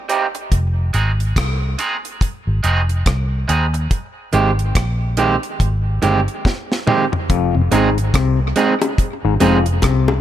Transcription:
0.09 G3 C4 D#4 G4, closed hi-hat
0.35 muted clean electric guitar stroke, closed hi-hat
0.52 F1, kick, closed hi-hat
0.93 G#1 G#3 C4 D#4 G#4, closed hi-hat
1.20 closed hi-hat
1.36 C2, kick, cross-stick, closed hi-hat
1.78 G#3 C4 D#4 G#4, closed hi-hat
2.05 closed hi-hat
2.21 kick, closed hi-hat
2.47 G#1
2.63 F1 G#3 C4 D#4 G#4, closed hi-hat
2.89 closed hi-hat
3.06 C2, kick, cross-stick, closed hi-hat
3.48 D#2 G#3 C4 D#4 G#4, closed hi-hat
3.74 muted clean electric guitar stroke, closed hi-hat
3.91 kick, closed hi-hat
4.33 G#1 D#3 G#3 C4 G4, closed hi-hat
4.59 closed hi-hat
4.75 A#1, kick, cross-stick, closed hi-hat
5.17 D#3 G#3 C4 G4, closed hi-hat
5.43 closed hi-hat
5.60 G#1, kick, closed hi-hat
6.02 G1 D#3 G#3 C4 G4, closed hi-hat
6.28 closed hi-hat
6.45 kick, snare
6.72 snare
6.87 D#3 G#3 C4 G4, mid tom
7.12 muted clean electric guitar stroke, floor tom
7.30 F1 F2, kick, closed hi-hat
7.55 F2 C3
7.71 G#1 G#2 G#3 C4 D#4 G#4, closed hi-hat, high bongo
7.98 closed hi-hat
8.14 C2 C3, kick, cross-stick, closed hi-hat
8.56 G#3 C4 D#4 G#4, closed hi-hat
8.82 closed hi-hat, high bongo
8.98 kick, closed hi-hat
9.25 G#1 G#2
9.40 F1 F2 G#3 C4 D#4 G#4, closed hi-hat, high bongo
9.66 closed hi-hat
9.82 C2 C3, kick, cross-stick, closed hi-hat, high bongo
10.08 high bongo

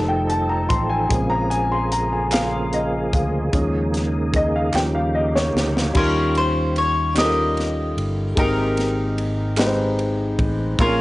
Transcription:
Already playing: F1 D#3 F3 G3 A3 D#4 A4 A5
0.09 G5
0.30 A5, closed hi-hat
0.49 A#5
0.69 A1 C6, kick, closed hi-hat
0.89 G#5
1.09 A#1 C#3 G#3 A#3 C4 G#4, kick, closed hi-hat
1.30 A#5
1.50 G#5, closed hi-hat
1.72 C6
1.92 A#5, closed hi-hat
2.13 G#5
2.32 F5, snare, clap, closed hi-hat
2.73 D#5, closed hi-hat
3.13 D2 F5, kick, closed hi-hat
3.52 D#2 F3 G#3 A#3 C#4 D#4, kick, closed hi-hat
3.94 snare, closed hi-hat
4.34 D#5, kick, closed hi-hat
4.56 F5
4.74 D#2 F3 G3 C#4 G4 G5, snare, clap
4.95 F5
5.15 D#5
5.36 C#5, snare
5.55 D2, snare
5.77 snare
5.93 D#2 D#3 G3 C#4 D#4 F4 G4 A#4 C6, kick, crash
6.35 C5, ride
6.76 C#5, ride
7.15 G3 C#4 D#4 F4 G4 A4 D#5, snare, clap, ride
7.19 A#4
7.24 A#4
7.57 snare, ride
7.97 G1, ride
8.36 G#1 G#2 G#3 A#3 D#4 G4 A#4, kick, ride
8.43 C4
8.77 snare, ride
9.18 ride
9.57 G#3 C4 D#4 G4 B4, snare, clap, ride
9.66 C5
9.99 ride
10.39 A1, kick, ride
10.79 A#1 A#2 A#3 C4 C#4 F4 G#4 A#4 C6, kick, ride
10.86 C#4

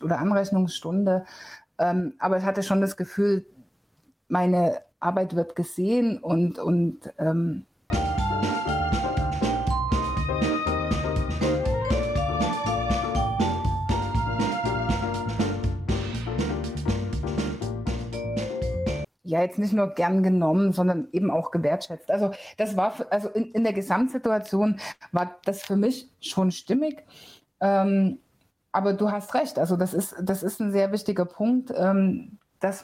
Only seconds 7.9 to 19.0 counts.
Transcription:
7.91 D#2 D4 D#4 G4 A#4 F5 G5 F6, kick, snare, closed hi-hat, muted conga
8.05 closed hi-hat, muted conga
8.17 G2 A5, kick, closed hi-hat, high conga
8.30 D4 D#4 G4 A4
8.43 A#3 D4 G4 A#4, snare, closed hi-hat, high conga
8.55 closed hi-hat
8.65 D2 D4 D#4 G4 A4 G5, closed hi-hat, high conga
8.79 D#2
8.92 kick, snare, closed hi-hat, muted conga, low conga
9.03 D4 D#4 G4 C5, muted picked electric bass stroke
9.17 D2, kick, closed hi-hat, high conga
9.31 snare
9.41 A#1 A#3 D4 D#4 G4 A#4 C5, snare, closed hi-hat, muted conga, high conga
9.46 G5
9.66 B1 C6, kick, closed hi-hat, high conga, low conga
9.91 C2 C4 D#4 G4 A#4 D#5 D#6, kick, snare, closed hi-hat
10.04 closed hi-hat, muted conga
10.17 D2, kick, closed hi-hat, high conga
10.28 C4 D#4 G4 C5
10.41 A#3 D#4 G4 A#4, snare, closed hi-hat, muted conga, high conga
10.66 D#2 C4 D#4 G4 A#4, closed hi-hat, high conga
10.78 D#2
10.91 D2, kick, snare, closed hi-hat, low conga
11.03 C4 D#4 G4 A#4, muted conga
11.16 kick, closed hi-hat, high conga
11.28 D#2, snare
11.40 D2 A#3 C4 D#4 G4 A#4 C5 D#5, snare, closed hi-hat, high conga
11.48 F4 F5
11.58 G4 G5
11.65 A1 A4 A5, kick, closed hi-hat, high conga, low conga
11.73 A#4 A#5
11.82 C5 C#5 C6
11.90 A#1 A#3 D4 F4 A4 D5 D6, kick, snare, closed hi-hat, muted conga
12.03 closed hi-hat, muted conga
12.15 D2 F5, kick, closed hi-hat, high conga
12.28 A#3 D4 F4 A4
12.40 F3 A#3 D4 A4 A5, snare, closed hi-hat, high conga
12.53 closed hi-hat, muted conga
12.64 A1 A#3 D4 F4 A4 F5, closed hi-hat, high conga
12.77 A#1
12.90 kick, snare, closed hi-hat, muted conga, low conga
13.02 A#3 D4 F4 A4, muted picked electric bass stroke
13.15 A1 G5, kick, closed hi-hat, high conga
13.38 F1 F3 A#3 D4 F4 G4 A4 A5, snare, closed hi-hat, muted conga, high conga
13.54 muted conga
13.64 F#1, kick, closed hi-hat, high conga, low conga
13.88 G1 A#3 D4 F4 G4 F5 A#5 F6, kick, snare, closed hi-hat, muted conga
14.02 closed hi-hat, muted conga
14.15 A1, kick, closed hi-hat, high conga
14.26 A#3 D4 F4 A#4
14.39 G3 D4 F4 A#4, snare, closed hi-hat, muted conga, high conga
14.51 closed hi-hat, muted conga
14.64 A#1 A#3 D4 F4 G4, closed hi-hat, high conga
14.75 A#1
14.88 G1, kick, snare, closed hi-hat, low conga
15.01 A#3 D4 F4 A#4, muted conga
15.14 closed hi-hat, high conga
15.26 A1, snare
15.38 G1 G3 A#3 D4 F4 A4 A#4, snare, closed hi-hat, muted conga, high conga
15.63 F#1, kick, closed hi-hat, high conga, low conga
15.88 G1 A#3 D4 F4 G4, kick, snare, crash, muted conga, low conga
16.01 muted conga
16.13 A#1, closed hi-hat, high conga
16.26 A#3 D4 F4 A4
16.38 D2 G3 D4 F4 A#4, snare, closed hi-hat, muted conga, high conga
16.49 A#3 D4 F4 G4, muted conga
16.64 closed hi-hat, high conga
16.75 D2, closed hi-hat
16.85 G2 A#3 D4 F4 A#4, kick, snare, closed hi-hat, muted conga, low conga
17.02 muted conga
17.12 D2, kick, closed hi-hat, high conga
17.23 A#3 D4 F4 G4, snare
17.37 G3 D4 F4 A#4, snare, closed hi-hat, muted conga, high conga
17.50 muted conga
17.61 A1 A#3 D4 F4 G4, closed hi-hat, low conga
17.85 A#1 A#3 D4 F4 A#4, kick, snare, closed hi-hat
17.99 closed hi-hat
18.12 A#3 D4 F4 A#4 D5, closed hi-hat
18.24 A1
18.36 C5, snare, closed hi-hat
18.49 A#3 D4 F4 G4
18.62 A#1 C5, kick, closed hi-hat
18.74 F2
18.86 D2 A3 D4 F4 A4 D5, kick, snare, closed hi-hat

